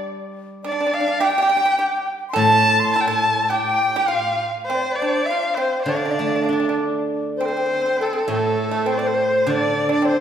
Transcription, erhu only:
0.67 0.95 D5 medium
0.94 1.25 F5 medium
1.24 2.08 G5 medium
2.37 2.89 A5 loud
2.92 3.02 A5 medium
3.00 3.08 G5 medium
3.06 3.45 A5 loud
3.45 4.09 G5 medium
3.45 3.50 A5 medium
4.07 4.52 F5 medium
4.65 4.97 C5 medium
4.95 5.27 D5 medium
5.26 5.55 F5 medium
5.54 5.82 C5 medium
5.82 6.73 D5 medium
7.43 8.04 C5 medium
8.02 8.30 A4 medium
8.32 8.94 A4 medium
8.92 8.99 C5 medium
8.98 9.08 D5 medium
9.07 9.51 C5 medium
9.50 9.92 D5 medium
9.93 10.05 D5 medium
10.07 10.21 C5 medium

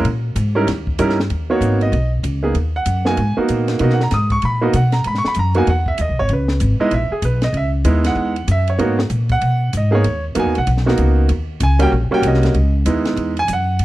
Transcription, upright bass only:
0.04 0.35 A#2 medium
0.36 0.66 G#2 loud
0.67 0.97 D#2 medium
0.99 1.29 G2 medium
1.30 1.60 D#2 medium
1.61 1.91 G#1 medium
1.92 2.22 B1 medium
2.23 2.54 C#2 medium
2.54 2.85 D#2 medium
2.86 3.16 F#2 medium
3.18 3.35 G#2 medium
3.38 muted upright bass stroke soft
3.50 3.79 A#2 medium
3.80 4.10 B2 medium
4.12 4.42 G#2 medium
4.43 4.73 A#2 medium
4.74 5.04 B2 medium
5.06 5.23 G#2 medium
5.25 muted upright bass stroke soft
5.36 5.66 F#2 medium
5.67 5.97 E2 medium
5.99 6.11 D#2 medium
6.09 6.19 B1 medium
6.20 6.29 G#1 medium
6.30 6.60 C#2 medium
6.61 6.79 G#1 medium
6.80 muted upright bass stroke soft
6.91 7.10 A#1 medium
7.11 muted upright bass stroke soft
7.22 7.52 B1 medium
7.53 7.84 C#2 medium
7.84 8.15 D#2 medium
8.15 8.46 E2 medium
8.48 8.78 F#2 medium
8.78 9.09 G#2 medium
9.10 9.40 A#2 medium
9.41 9.72 B2 medium
9.73 10.03 G#2 medium
10.04 10.35 D#2 medium
10.36 10.46 F#2 medium
10.46 10.56 D#2 medium
10.57 10.66 B1 medium
10.67 10.97 B1 medium
10.98 11.29 C#2 medium
11.29 11.60 D#2 medium
11.60 11.91 C#2 medium
11.92 12.10 A#1 medium
12.11 muted upright bass stroke soft
12.22 12.53 C2 medium
12.54 12.85 C#2 medium
12.86 13.16 D#2 medium
13.16 13.47 E2 medium
13.48 13.79 F#2 medium
13.80 13.85 G#2 medium

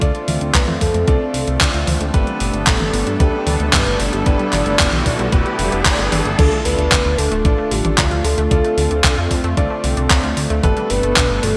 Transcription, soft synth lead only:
0.01 0.54 D5 loud
0.54 0.66 B4 loud
0.81 1.83 A4 loud
2.67 3.22 A4 loud
3.20 3.48 G4 loud
3.47 3.75 A4 medium
3.73 4.01 B4 loud
4.00 5.86 D5 loud
6.38 6.66 A4 loud
6.65 7.19 B4 loud
7.18 7.73 A4 loud
7.71 7.99 G4 loud
7.98 8.26 F4 loud
8.25 9.84 A4 loud
10.64 10.92 A4 loud
10.90 11.43 B4 loud
11.44 11.57 A4 loud

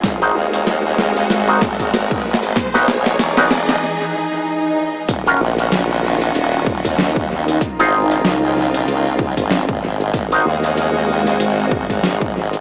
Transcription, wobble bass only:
0.04 0.33 G#1 medium
0.35 1.28 D#2 loud
1.30 1.77 G#1 loud
1.80 2.54 G#1 loud
2.74 3.17 B1 loud
3.19 3.62 E1 loud
3.62 3.80 D#1 loud
5.08 5.38 D#1 medium
5.40 6.33 A#1 loud
6.35 6.82 D#1 medium
6.85 7.59 D#2 loud
7.80 8.23 G#1 loud
8.25 8.68 C#2 medium
8.68 8.86 C2 medium
8.88 9.35 C#2 loud
9.37 9.66 G#1 loud
9.69 10.12 G#1 loud
10.14 10.43 G#1 loud
10.45 11.38 D#2 loud
11.40 11.87 G#1 medium
11.90 12.61 G#1 loud

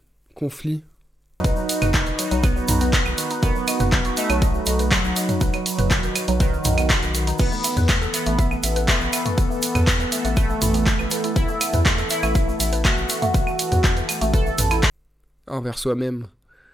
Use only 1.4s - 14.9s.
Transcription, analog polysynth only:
1.40 2.34 D#4 loud
2.43 3.33 B3 loud
3.43 4.07 B3 loud
4.17 4.82 A3 loud
4.91 6.30 F#3 loud
6.40 7.30 D#3 loud
7.39 8.04 B3 loud
8.14 8.78 B3 loud
8.88 10.27 B3 loud
10.37 11.26 A3 loud
11.36 12.01 E4 loud
12.10 12.75 E4 loud
12.85 14.24 F#4 loud
14.34 14.90 A4 loud

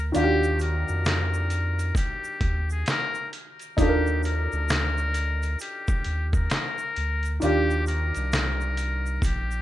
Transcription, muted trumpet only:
0.00 0.11 A#4 medium
0.16 0.57 G4 loud
0.61 1.93 A#4 medium
1.97 2.73 G4 medium
2.71 2.86 G#4 medium
2.88 3.29 A#4 loud
3.79 4.20 G4 loud
4.25 5.56 A#4 medium
5.61 6.30 G4 medium
6.35 7.38 A#4 medium
7.43 7.84 G4 loud
7.88 9.20 A#4 medium
9.25 9.61 G4 medium

